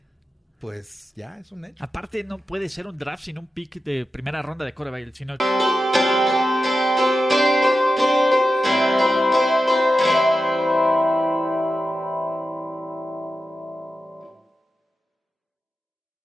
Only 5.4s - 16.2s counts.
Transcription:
5.40 5.60 G3 medium
5.40 5.61 C4 medium
5.40 5.61 G4 medium
5.40 5.59 A4 medium
5.60 5.94 C4 soft
5.60 5.94 G4 soft
5.60 5.94 A4 medium
5.93 6.28 F3 medium
5.93 6.28 G3 medium
5.93 6.28 C4 medium
5.93 6.27 G4 loud
5.93 6.25 A4 medium
6.27 6.63 C4 soft
6.27 6.62 G4 soft
6.27 6.62 A4 medium
6.63 6.97 G3 medium
6.63 6.97 C4 medium
6.63 6.97 G4 medium
6.63 6.96 A4 medium
6.97 7.29 C4 soft
6.97 7.30 G4 soft
6.97 7.31 A4 medium
7.30 7.64 C4 medium
7.30 7.64 D4 medium
7.30 7.63 G4 medium
7.30 7.61 C5 medium
7.62 7.97 D4 soft
7.62 7.98 G4 medium
7.62 7.97 C5 medium
7.97 8.31 C4 medium
7.97 8.32 D4 medium
7.97 8.31 G4 medium
7.97 8.30 C5 medium
8.31 8.65 D4 soft
8.31 8.65 G4 soft
8.31 8.65 C5 soft
8.63 8.99 A2 medium
8.63 8.99 E3 medium
8.63 8.99 G3 medium
8.63 8.99 C4 medium
8.63 8.98 E4 medium
8.63 8.97 C5 medium
8.99 9.31 G3 soft
8.99 9.32 C4 soft
8.99 9.33 E4 soft
8.99 9.33 C5 medium
9.32 9.67 G3 medium
9.32 9.68 C4 medium
9.32 9.67 E4 medium
9.32 9.66 C5 medium
9.67 10.02 G3 soft
9.67 10.03 C4 medium
9.67 10.02 E4 soft
9.67 10.01 C5 medium
9.99 14.20 A2 medium
9.99 14.22 E3 medium
10.03 14.24 G3 medium
10.03 14.25 C4 medium
10.03 14.26 E4 medium
10.10 14.27 C5 medium

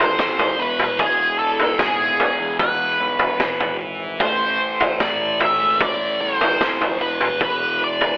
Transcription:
0.00 0.15 E2 medium
0.00 0.56 A2 medium
0.00 0.61 E3 medium
0.00 0.57 A3 medium
0.00 0.62 C5 medium
0.19 kick loud
0.19 snare medium
0.38 0.57 G#1 loud
0.38 floor tom medium
0.38 high conga medium
0.57 1.75 E1 loud
0.57 3.37 E2 medium
0.57 3.38 B2 medium
0.57 3.42 E3 medium
0.57 1.00 B4 medium
0.79 mid tom medium
0.79 high conga medium
0.99 1.37 G#4 medium
0.99 kick loud
0.99 floor tom medium
1.39 1.79 A4 medium
1.59 floor tom medium
1.79 2.16 G#1 medium
1.79 2.59 G#4 medium
1.79 kick loud
1.79 snare medium
1.79 mid tom medium
2.20 floor tom medium
2.20 high conga medium
2.20 low conga medium
2.40 2.96 E2 medium
2.59 3.76 B4 medium
2.59 kick loud
2.59 floor tom medium
3.00 3.56 B1 medium
3.00 high conga medium
3.19 floor tom medium
3.39 3.77 E2 medium
3.39 3.78 B2 medium
3.39 4.21 E3 medium
3.39 kick loud
3.39 snare medium
3.39 mid tom medium
3.60 4.20 G#1 loud
3.60 floor tom medium
3.81 low conga medium
4.00 high conga medium
4.20 4.57 A1 medium
4.20 6.98 A2 medium
4.20 7.02 E3 medium
4.20 7.00 A3 medium
4.20 5.03 C5 medium
4.20 kick loud
4.20 floor tom medium
4.80 floor tom medium
5.00 5.57 A2 medium
5.00 5.41 D5 medium
5.00 kick loud
5.00 snare medium
5.00 mid tom medium
5.40 5.82 E5 medium
5.40 floor tom medium
5.40 mid tom medium
5.40 high conga medium
5.40 low conga medium
5.61 5.98 G#1 medium
5.81 6.23 D5 medium
5.81 kick loud
5.81 floor tom medium
6.20 6.57 E2 loud
6.20 7.01 C5 medium
6.20 high conga medium
6.41 floor tom medium
6.61 kick loud
6.61 snare medium
6.80 6.99 F1 loud
6.80 floor tom medium
6.80 high conga medium
6.99 8.17 E1 loud
6.99 8.17 E2 medium
6.99 8.17 B2 medium
6.99 8.17 E3 medium
6.99 7.39 B4 medium
6.99 low conga medium
7.21 mid tom medium
7.21 high conga medium
7.41 7.83 B4 medium
7.41 kick medium
7.41 floor tom medium
7.81 8.17 D5 medium
7.81 low conga medium
8.01 floor tom medium

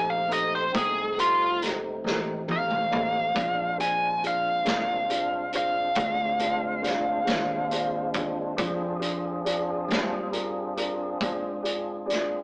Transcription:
0.00 0.70 A#1 medium
0.00 3.32 F3 medium
0.00 3.31 A3 medium
0.00 3.31 C4 medium
0.00 0.20 D#4 soft
0.00 3.31 D#4 medium
0.00 0.20 G4 soft
0.00 0.20 A4 soft
0.00 0.20 C5 medium
0.10 0.30 F5 medium
0.29 0.62 D#4 medium
0.29 0.63 G4 soft
0.29 0.62 A4 soft
0.29 0.62 C5 medium
0.29 closed hi-hat medium
0.33 0.53 D#5 medium
0.55 0.75 C5 medium
0.72 2.01 C2 medium
0.72 1.06 A3 soft
0.72 1.06 D#4 medium
0.72 1.06 C5 soft
0.72 1.06 G5 soft
0.72 kick loud
0.72 closed hi-hat medium
0.76 1.17 G#4 medium
1.17 1.50 D#4 soft
1.17 1.61 F4 medium
1.17 1.50 G4 soft
1.17 1.50 A4 soft
1.17 1.50 C5 medium
1.17 closed hi-hat medium
1.61 1.94 D#4 soft
1.61 1.94 G4 soft
1.61 1.94 A4 soft
1.61 1.94 C5 soft
1.61 snare soft
1.61 closed hi-hat medium
2.04 3.31 A1 medium
2.04 2.38 D#4 medium
2.04 2.37 G4 medium
2.04 2.38 A4 medium
2.04 2.38 C5 medium
2.04 snare medium
2.47 2.80 D#4 soft
2.47 2.81 G4 soft
2.47 2.81 A4 soft
2.47 2.81 C5 medium
2.47 high tom medium
2.51 3.77 F5 medium
2.70 mid tom medium
2.91 3.24 D#4 soft
2.91 3.24 G4 soft
2.91 3.24 A4 soft
2.91 3.24 D#5 medium
2.91 mid tom medium
3.34 4.63 A#1 medium
3.34 8.56 G#3 medium
3.34 8.55 C4 medium
3.34 3.67 D4 medium
3.34 8.56 D4 medium
3.34 3.67 F4 medium
3.34 8.56 F4 medium
3.34 3.67 G#4 medium
3.34 3.67 C5 medium
3.34 kick medium
3.34 closed hi-hat medium
3.78 4.11 D4 soft
3.78 4.11 F4 soft
3.78 4.11 G#4 soft
3.78 4.11 C5 medium
3.78 4.22 G#5 medium
3.78 closed hi-hat medium
4.22 4.55 D4 soft
4.22 4.55 F4 soft
4.22 4.56 G#4 soft
4.22 4.55 C5 soft
4.22 closed hi-hat soft
4.27 5.52 F5 medium
4.64 5.93 C2 medium
4.64 4.98 D4 soft
4.64 4.98 F4 soft
4.64 4.98 G#4 soft
4.64 4.98 A#4 medium
4.64 snare loud
4.64 closed hi-hat medium
5.10 5.42 D4 soft
5.10 5.42 F4 soft
5.10 5.42 G#4 soft
5.10 5.43 C5 medium
5.10 closed hi-hat medium
5.53 5.86 D4 soft
5.53 5.86 F4 soft
5.53 5.86 G#4 soft
5.53 5.86 C5 medium
5.53 closed hi-hat medium
5.57 8.13 F5 medium
5.95 7.24 D2 medium
5.95 6.30 D4 medium
5.95 6.30 F4 soft
5.95 6.30 G#4 soft
5.95 6.30 C5 medium
5.95 kick loud
5.95 closed hi-hat medium
6.39 6.73 D4 soft
6.39 6.73 F4 soft
6.39 6.73 G#4 soft
6.39 6.73 C5 medium
6.39 closed hi-hat medium
6.82 7.16 D4 medium
6.82 7.16 F4 soft
6.82 7.16 G#4 soft
6.82 7.16 C5 medium
6.82 snare soft
6.82 closed hi-hat medium
7.24 8.54 D#2 medium
7.24 7.59 D4 medium
7.24 7.59 F4 soft
7.24 7.59 G#4 medium
7.24 7.59 C5 medium
7.24 closed hi-hat medium
7.28 snare medium
7.71 8.04 D4 medium
7.71 8.04 F4 medium
7.71 8.05 G#4 medium
7.71 8.05 C5 medium
7.71 closed hi-hat medium
8.14 8.48 D4 medium
8.14 8.47 F4 medium
8.14 8.48 G#4 medium
8.14 8.48 C5 medium
8.14 kick medium
8.14 closed hi-hat medium
8.57 9.86 F2 medium
8.57 12.43 C4 medium
8.57 8.91 D4 medium
8.57 12.43 D4 medium
8.57 8.91 F4 medium
8.57 12.43 F4 medium
8.57 12.43 G#4 medium
8.57 8.91 G#4 medium
8.57 8.91 C5 medium
8.57 kick loud
8.57 closed hi-hat medium
8.99 9.34 D4 medium
8.99 9.34 F4 medium
8.99 9.34 G#4 medium
8.99 9.34 C5 medium
8.99 closed hi-hat medium
9.45 9.78 D4 medium
9.45 9.79 F4 medium
9.45 9.79 G#4 medium
9.45 9.79 D5 medium
9.45 closed hi-hat medium
9.88 11.17 G2 medium
9.88 10.23 D4 medium
9.88 10.23 F4 medium
9.88 10.23 G#4 medium
9.88 10.23 C5 medium
9.88 snare loud
9.88 closed hi-hat medium
10.31 10.65 D4 medium
10.31 10.66 F4 medium
10.31 10.66 G#4 medium
10.31 10.66 A#4 medium
10.31 closed hi-hat medium
10.76 11.10 D4 medium
10.76 11.10 F4 medium
10.76 11.10 G#4 medium
10.76 11.11 A#4 medium
10.76 closed hi-hat medium
11.20 12.43 G#2 medium
11.20 11.54 D4 medium
11.20 11.54 F4 medium
11.20 11.54 G#4 medium
11.20 11.54 C5 medium
11.20 kick medium
11.20 closed hi-hat medium
11.63 11.97 D4 medium
11.63 11.97 F4 medium
11.63 11.97 G#4 medium
11.63 11.97 D5 medium
11.63 closed hi-hat medium
12.06 12.41 D4 medium
12.06 12.41 F4 medium
12.06 12.40 G#4 medium
12.06 12.41 D5 medium
12.10 snare soft
12.10 closed hi-hat medium

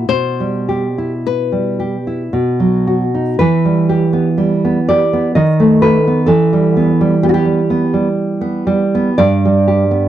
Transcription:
0.09 2.29 B2 soft
0.09 1.20 C5 medium
0.40 0.85 G3 soft
0.69 1.13 G4 soft
0.98 1.85 E4 soft
1.27 2.85 B4 medium
1.52 1.95 G3 soft
1.80 2.22 G4 soft
2.07 2.33 E4 soft
2.33 3.37 B2 medium
2.60 3.04 F#3 soft
2.87 3.30 F#4 soft
3.15 3.40 D#4 soft
3.39 5.32 E3 medium
3.39 4.83 B4 medium
3.65 4.04 G3 soft
3.89 4.29 G4 medium
4.13 4.53 B3 medium
4.38 4.77 G3 medium
4.65 5.03 B3 medium
4.89 5.27 G4 medium
4.89 5.34 D5 medium
5.13 5.36 B3 soft
5.35 6.26 D#3 medium
5.35 5.80 D#5 medium
5.60 5.96 A3 medium
5.82 6.19 A4 medium
5.82 6.26 B4 medium
6.07 6.29 B3 medium
6.26 9.15 E3 medium
6.26 7.18 A4 medium
6.53 6.90 G3 medium
6.77 7.14 B3 medium
7.01 7.37 G3 medium
7.23 7.61 B3 medium
7.23 7.29 G4 medium
7.29 7.33 F#4 medium
7.34 9.14 G4 medium
7.45 7.83 G3 medium
7.70 8.07 B3 medium
7.94 8.66 G3 medium
8.41 8.83 B3 medium
8.67 9.09 G3 medium
8.95 9.20 B3 medium
9.18 10.08 G2 medium
9.18 10.08 D5 loud
9.45 9.83 G3 medium
9.68 10.06 G4 medium
9.91 10.08 B3 medium

